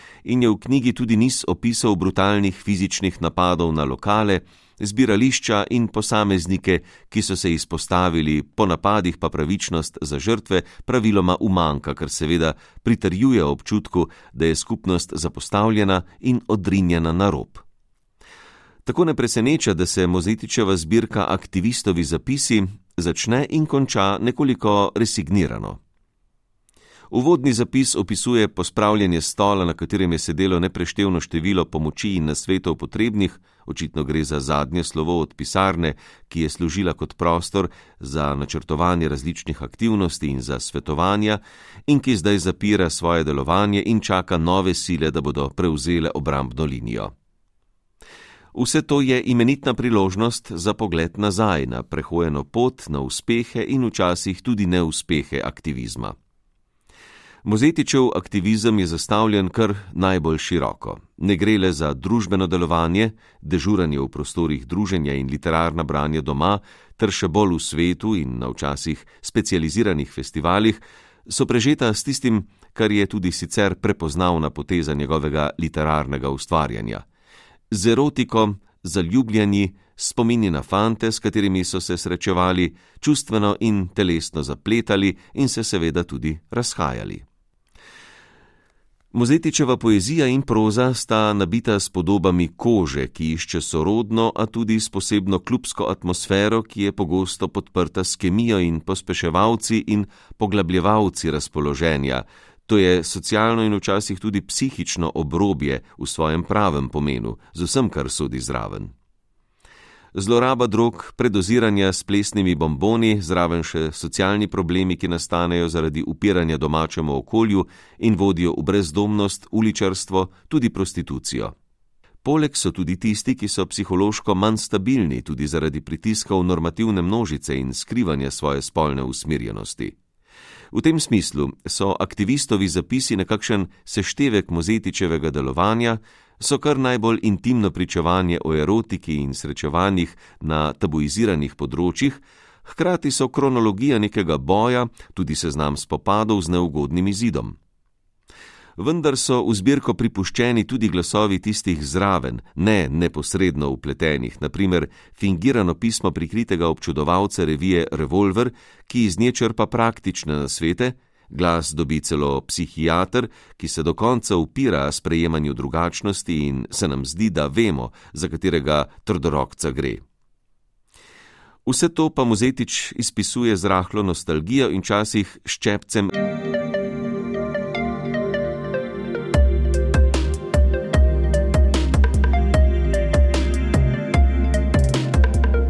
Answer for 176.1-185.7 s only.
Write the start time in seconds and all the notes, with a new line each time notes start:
Already playing: A#3 G4
176.14 C2 D3 G3 F4 D#5
176.54 D5
176.74 D5
177.34 D#5
177.54 D5
177.75 F5
178.14 D#5
178.34 D5
178.74 C5
179.15 A#4
179.34 C2 D#3 G#3 C4 D5, kick, closed hi-hat
179.74 C5, closed hi-hat
179.94 C2 C5, kick, closed hi-hat
180.14 snare, closed hi-hat
180.24 D2
180.34 closed hi-hat
180.54 C2 D5, kick, closed hi-hat
180.74 C5
180.93 C2 D#5, kick, closed hi-hat
181.34 D5, closed hi-hat
181.54 C2 D#5, kick, closed hi-hat
181.74 snare, closed hi-hat
181.94 C2, kick, closed hi-hat
182.04 cross-stick
182.14 C2, closed hi-hat
182.24 cross-stick
182.33 F5
182.54 C2 D3 A#3 D#5, kick, closed hi-hat
182.84 A#1
182.93 D5, closed hi-hat
183.13 C2 D5, kick, closed hi-hat
183.34 snare, closed hi-hat
183.54 closed hi-hat
183.74 C3 D#5, kick, closed hi-hat
183.94 D5
184.14 C2 F5, kick, closed hi-hat
184.54 D#5, closed hi-hat
184.74 C3 D5, kick, closed hi-hat
184.79 closed hi-hat
184.84 closed hi-hat
184.89 closed hi-hat
184.94 snare, closed hi-hat
185.14 C2 C5, kick, closed hi-hat
185.24 cross-stick
185.34 C2, closed hi-hat
185.44 cross-stick
185.54 A#4